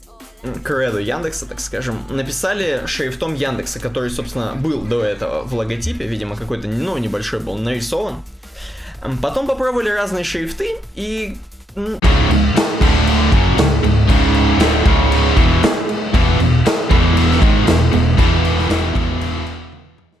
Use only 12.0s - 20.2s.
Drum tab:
CC |x-x-x-x-x-x-x-x-|x-x-x-x-x-x-x-x-|x-x-x-x-x-x-x-x-|x-x-x-x-x-x-----|
SD |----o-------o---|----o-------o---|----o----o--o---|---oo----------o|
T1 |----------------|----------------|----------------|------------o---|
T2 |----------------|----------------|----------------|--------------o-|
BD |o-----o---o-----|o-----o---o-----|o-----o---o-----|o-----o---------|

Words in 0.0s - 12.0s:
м, кредо Яндекса, так скажем, написали шрифтом Яндекса, который, собственно, был до этого в логотипе, видимо, какой-то, ну, небольшой был нарисован. Потом попробовали разные шрифты и